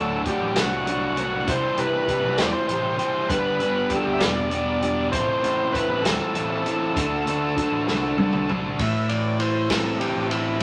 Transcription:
Already playing: D2 D3 F#3 D4 F#4 A4
0.00 A3
0.25 F#3 A3 D4 F#4 G4, kick, closed hi-hat
0.41 A1
0.55 C2 A3 D4 F#4, snare, closed hi-hat
0.86 F#3 A3 D4 F#4, closed hi-hat
1.17 A3 D4 F#4, closed hi-hat
1.46 C2 C3 E3 G3 E4 G4 C5, kick, closed hi-hat
1.76 C3 G3 E4 G4 B4, closed hi-hat
2.07 E3 G3 E4 G4, kick, closed hi-hat
2.24 C2
2.37 E2 G3 E4 G4 C5, snare, closed hi-hat
2.46 D5
2.53 C5
2.68 A1 E3 G3 E4 G4 C5, closed hi-hat
2.97 G3 E4 G4 C5, closed hi-hat
3.28 G1 G2 D3 G3 B3 D4 G4 B4, kick, closed hi-hat
3.59 G1 G3 B3 D4 G4, closed hi-hat
3.90 G3 B3 D4 G4, kick, closed hi-hat
3.96 A4
4.04 D2 G4
4.13 E5
4.19 E1 G3 B3 D4 G4 D5, snare, closed hi-hat
4.50 G3 B3 D4 G4, closed hi-hat
4.81 G3 B3 D4 G4, closed hi-hat
5.10 A1 A2 E3 C4 E4 A4 C5, kick, closed hi-hat
5.41 A2 C4 E4 A4, closed hi-hat
5.72 E3 C4 E4 A4 B4, kick, closed hi-hat
5.89 A1
6.02 D2 E4 A4, snare, closed hi-hat
6.06 C4
6.33 A1 E3 C4 E4 A4, closed hi-hat
6.64 C4 E4 A4, closed hi-hat
6.94 D2 D3 D4 F#4 A4, kick, closed hi-hat
7.26 D2 D4 F#4 A4, closed hi-hat
7.56 D3 D4 F#4 A4, kick, closed hi-hat
7.72 A1
7.87 C2 D4 F#4 A4, snare
8.18 D3 D4 F#4 A4, high tom
8.33 mid tom
8.48 D4 F#4 A4, mid tom
8.79 A1 A2 E5, kick, ride
9.09 A1 D5, ride
9.39 E4 C5, ride
9.69 C4 A4, kick, snare, ride
9.99 G4 A4, ride
10.16 A1
10.28 E4, ride
10.59 G3

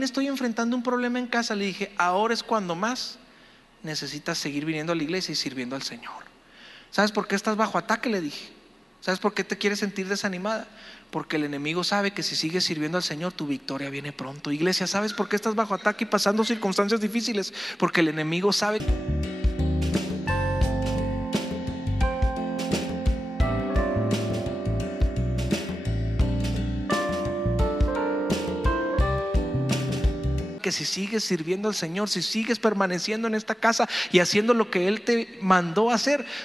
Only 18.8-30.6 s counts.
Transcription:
Already playing: F#3 C4 D#4 F#4 D5
18.88 muted fingered electric bass stroke, kick, ride, low conga
19.08 D2
19.23 ride, high conga
19.44 muted fingered electric bass stroke, kick
19.58 D#2 D#3 F#3 C4, ride
19.81 snare
19.92 snare, ride, muted conga, high conga
20.10 high conga
20.26 F#1 C5 A5, open hi-hat, ride, low conga
20.61 G1 F3 A3 C4, kick, hi-hat pedal, ride, muted conga, low conga
20.82 snare, ride
20.96 ride, high conga
21.33 snare, ride
21.51 muted conga, high conga
21.67 muted fingered electric bass stroke, ride, low conga
21.87 G1, ride
22.00 C5 G5, kick, ride, muted conga, high conga
22.22 kick
22.36 F3 A3 C4, ride
22.58 snare
22.71 snare, ride, muted conga, high conga
22.89 high conga
23.05 kick, ride, low conga
23.40 A1 G3 B3 C4 D4 G4 E5, kick, ride, low conga
23.60 muted conga
23.70 C#5
23.75 F4 D5, muted fingered electric bass stroke, kick, ride, high conga
23.96 A2
24.11 snare, ride, muted conga
24.30 snare, muted conga, high conga
24.46 muted fingered electric bass stroke, ride, low conga
24.65 A1, ride
24.80 ride, muted conga, high conga
25.00 muted fingered electric bass stroke, kick, muted conga
25.16 B1, ride
25.37 snare
25.50 snare, ride, high conga
25.69 muted conga, high conga
25.85 A1, ride, low conga
26.19 A#1 G3 C4 D4, kick, ride, low conga
26.40 snare, ride
26.54 ride, high conga
26.90 F4 D5, snare, ride, muted conga
27.09 snare, muted conga, high conga
27.25 muted fingered electric bass stroke, ride, low conga
27.45 A#1
27.59 D4 A4, kick, ride, muted conga, high conga
27.80 kick, muted conga
27.88 C5
27.95 D4 A#4, ride
28.30 snare, ride, muted conga, high conga
28.48 muted conga, high conga
28.64 E4 C5, kick, ride, low conga
28.93 C#5
28.98 C2 G4 D5, kick, ride, low conga
29.18 muted conga
29.34 E3 B3 D4, muted fingered electric bass stroke, kick, ride, high conga
29.54 C3
29.69 snare, ride
29.89 snare, high conga
30.04 muted fingered electric bass stroke, kick, ride, low conga
30.23 C2, ride
30.38 ride, muted conga, high conga

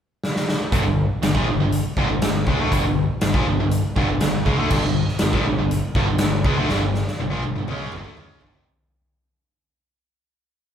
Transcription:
0.23 snare
0.36 snare
0.49 snare
0.72 G1 G2 D3, kick, closed hi-hat
0.84 G1 G2 D3
1.23 G1 G2 D3, snare, closed hi-hat
1.35 A#1 A#2 F3, kick
1.47 G1 G2 D3
1.59 G1 G2 D3
1.72 closed hi-hat
1.97 G1 G2 D3, kick
2.09 G1 G2 D3
2.21 G1 G2 D3, snare, closed hi-hat
2.47 C#2 C#3 G#3, kick
2.58 D2 D3 A3
2.72 G1 G2 D3, kick, closed hi-hat
2.84 G1 G2 D3
3.21 G1 G2 D3, snare, closed hi-hat
3.34 A#1 A#2 F3, kick
3.46 G1 G2 D3
3.59 G1 G2 D3
3.71 closed hi-hat
3.96 G1 G2 D3, kick
4.08 G1 G2 D3
4.20 G1 G2 D3, snare, closed hi-hat
4.46 C#2 C#3 G#3, kick
4.58 D2 D3 A3
4.71 G1 G2 D3, kick, crash
4.83 G1 G2 D3
5.08 snare
5.19 G1 G2 D3, snare, closed hi-hat
5.33 A#1 A#2 F3, kick
5.46 G1 G2 D3
5.58 G1 G2 D3
5.71 closed hi-hat
5.95 G1 G2 D3, kick
6.08 G1 G2 D3
6.18 G1 G2 D3, snare, closed hi-hat
6.44 C#2 C#3 G#3, kick
6.58 D2 D3 A3
6.69 G1 G2 D3, snare
6.82 G1 G2 D3
6.94 snare
7.08 snare
7.19 G1 G2 D3, high tom
7.30 A#1 A#2 F3
7.43 G1 G2 D3, high tom
7.56 G1 G2 D3, mid tom
7.68 C#2 C#3 G#3 C#4, mid tom
7.92 G1 G2 D3, mid tom
8.04 D2 D3 A3, mid tom
8.17 C#2 C#3 G#3 C#4, mid tom
8.41 G1 G2 D3, floor tom
8.53 F1 F2 C3, floor tom

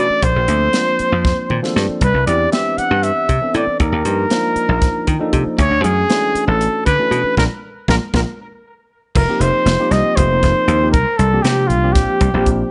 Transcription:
Already playing: E3 A3 C#4 D4 F#4 D5
0.10 muted slap bass stroke
0.22 A#1 C5, kick, closed hi-hat
0.36 A#1
0.48 D2 F3 A#3 C4 D4 A4, closed hi-hat
0.73 F3 A#3 C4 D4 F4, snare, closed hi-hat
0.99 muted slap bass stroke, closed hi-hat
1.12 F2
1.25 kick, snare
1.50 A#2 G5, mid tom
1.62 F3 A#3 C4 D4 A4, snare
1.76 G2 D5, snare
1.89 muted slap bass stroke
2.01 C2 B4, kick, closed hi-hat
2.14 C2
2.26 E2 E3 B3 C4 D4 G4 D5, closed hi-hat
2.52 E3 B3 C4 D4 G4 E5, snare, closed hi-hat
2.78 F#5, muted slap bass stroke, closed hi-hat
2.91 G2
3.03 E5, closed hi-hat
3.29 C3, kick, closed hi-hat
3.41 E3 B3 C4 D4 A4
3.54 A2 D5, closed hi-hat
3.67 muted slap bass stroke
3.80 D#2 A#4, kick, closed hi-hat
3.92 D#2
4.05 G2 F3 A#3 D4 D#4 G4, closed hi-hat
4.30 F3 A#3 D4 D#4 F4, snare, closed hi-hat
4.56 muted slap bass stroke, closed hi-hat
4.69 A#1
4.82 kick, snare, closed hi-hat
5.07 D#3 G5, kick, closed hi-hat
5.19 F3 A#3 D4 D#4 A4
5.33 C3 D#5, kick, closed hi-hat
5.46 muted slap bass stroke
5.58 D2 C#5, kick, closed hi-hat
5.71 D2
5.83 F#2 E3 A3 C#4 D4 F#4 G#4, closed hi-hat
6.09 E3 A3 C#4 D4 F#4, snare, closed hi-hat
6.35 muted slap bass stroke, closed hi-hat
6.48 A1 A4
6.61 closed hi-hat
6.86 D3 B4, kick, closed hi-hat
6.98 E3 A3 C#4 D4 F#4
7.11 B2, closed hi-hat
7.24 muted slap bass stroke
7.37 A#1 A#3 D4 F4 A#4, kick, snare
7.88 A#1 A#3 D4 F4 A#4, kick, snare
8.13 A#1 A#3 D4 F4 A#4, kick, snare
9.15 F1 A#4, kick, crash
9.28 F3 A#3 C4 D#4 G4
9.40 F1 C5, closed hi-hat
9.65 F1, snare, closed hi-hat
9.78 F3 A#3 C4 D#4 G4
9.91 C2 D#5, snare, closed hi-hat
10.16 F1 C5, kick, closed hi-hat
10.30 F3 A#3 C4 D#4 A#4
10.43 F1, kick, snare, closed hi-hat
10.68 D#2, closed hi-hat
10.81 F3 A#3 C4 D#4 G4
10.92 C2 A#4, kick, closed hi-hat
11.18 C2 A4, closed hi-hat
11.32 F3 A#3 C4 D4 G4
11.42 C3 G4, snare, closed hi-hat
11.68 C2 F4, closed hi-hat
11.83 F3 A#3 C4 D4 G4
11.93 A#1 G4, kick, snare, closed hi-hat
12.20 C2, kick, closed hi-hat
12.33 A#1 F3 A#3 C4 D4 G4
12.46 kick, closed hi-hat

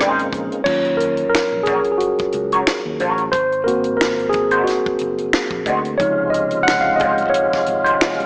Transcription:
Already playing: C#3 G#3 A#3 C4 C#4 D#4 A#4 C5
0.00 G#1 C#4 D#4 G#4 C5, cross-stick, closed hi-hat
0.19 closed hi-hat
0.33 A#1, kick, closed hi-hat
0.52 closed hi-hat
0.64 D#2 F#3 C#4 F4 C#5, kick, crash
0.85 closed hi-hat
0.97 A#4, closed hi-hat
1.17 closed hi-hat
1.29 A#4
1.35 finger snap, muted fingered electric bass stroke, snare, closed hi-hat
1.52 A#1
1.63 G#4, kick, closed hi-hat
1.67 C#4 F#4 A#4 C#5
1.84 closed hi-hat
1.92 G#4
1.98 F#4, closed hi-hat
2.18 kick, closed hi-hat
2.32 C#2, closed hi-hat
2.52 C#4 F#4 A#4 C#5, closed hi-hat
2.67 finger snap, muted clean electric guitar stroke, snare, closed hi-hat
2.86 D#2
3.00 A1 C#4 F#4 A#4 C#5, closed hi-hat
3.18 closed hi-hat
3.32 G#1 C5, kick, closed hi-hat
3.52 closed hi-hat
3.64 A#3 C4 F#4 A#4, closed hi-hat
3.84 closed hi-hat
3.97 A#4
4.01 finger snap, snare, closed hi-hat
4.19 closed hi-hat
4.29 G#4, closed hi-hat
4.34 kick
4.51 G#3 D#4 F#4 C5, closed hi-hat
4.63 F#4, closed hi-hat
4.68 snare
4.86 kick
4.98 F#1, closed hi-hat
5.18 closed hi-hat
5.33 finger snap, snare, closed hi-hat
5.51 A#1, kick
5.66 D2 G#3 D#4 F#4 C5, kick, closed hi-hat
5.85 closed hi-hat
5.98 C#2 C3 F3 G#3 D#4 F4 C#5, kick, closed hi-hat
6.30 D#5, closed hi-hat
6.51 closed hi-hat
6.63 F#5
6.68 finger snap, snare, closed hi-hat
6.81 F5
6.96 D#5, closed hi-hat
7.01 G#3 C#4 F4 C5, kick
7.18 closed hi-hat
7.30 C#5
7.34 closed hi-hat
7.53 kick, snare
7.66 G#1, closed hi-hat
7.84 G#3 C#4 F4 C5, closed hi-hat
8.01 finger snap, muted clean electric guitar stroke, snare, closed hi-hat
8.19 C2, closed hi-hat

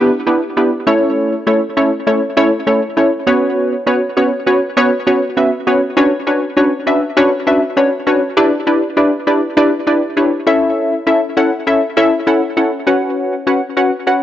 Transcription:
Already playing: B3 D4 E4 G4 B4
0.27 B3 D4 E4 G4 B4
0.57 B3 D4 E4 G4 B4
0.87 A3 C#4 E4 A4 C#5
1.47 A3 C#4 E4 A4 C#5
1.77 A3 C#4 E4 A4 C#5
2.07 A3 C#4 E4 A4 C#5
2.37 A3 C#4 E4 A4 C#5
2.67 A3 C#4 E4 A4 C#5
2.97 A3 C#4 E4 A4 C#5
3.27 B3 C#4 F#4 B4 C#5
3.87 B3 C#4 F#4 B4 C#5
4.17 B3 C#4 F#4 B4 C#5
4.47 B3 C#4 F#4 B4 C#5
4.77 B3 C#4 F#4 B4 C#5
5.07 B3 C#4 F#4 B4 C#5
5.37 B3 C#4 F#4 B4 E5
5.67 B3 C#4 F#4 B4 C#5
5.97 C#4 D4 F#4 B4 C#5
6.27 C#4 D4 F#4 B4 C#5
6.57 C#4 D4 F#4 B4 C#5
6.87 C#4 D4 F#4 B4 E5
7.17 C#4 D4 F#4 B4 C#5
7.47 C#4 D4 F#4 B4 E5
7.77 C#4 D4 F#4 B4 C#5
8.07 C#4 D4 F#4 B4 C#5
8.37 D4 E4 G4 B4 D5
8.67 D4 E4 G4 B4 D5
8.97 D4 E4 G4 B4 D5
9.27 D4 E4 G4 B4 D5
9.57 D4 E4 G4 B4 D5
9.87 D4 E4 G4 B4 D5
10.17 D4 E4 G4 B4 C#5
10.47 C#4 E4 A4 C#5 E5
11.07 C#4 E4 A4 C#5 E5
11.37 C#4 E4 A4 C#5 F#5
11.67 C#4 E4 A4 C#5 E5
11.97 C#4 E4 A4 C#5 E5
12.27 C#4 E4 A4 C#5 F#5
12.57 C#4 E4 A4 C#5 F#5
12.87 C#4 F#4 B4 C#5 F#5
13.47 C#4 F#4 B4 C#5 F#5
13.77 C#4 F#4 B4 C#5 F#5
14.07 C#4 F#4 B4 C#5 F#5

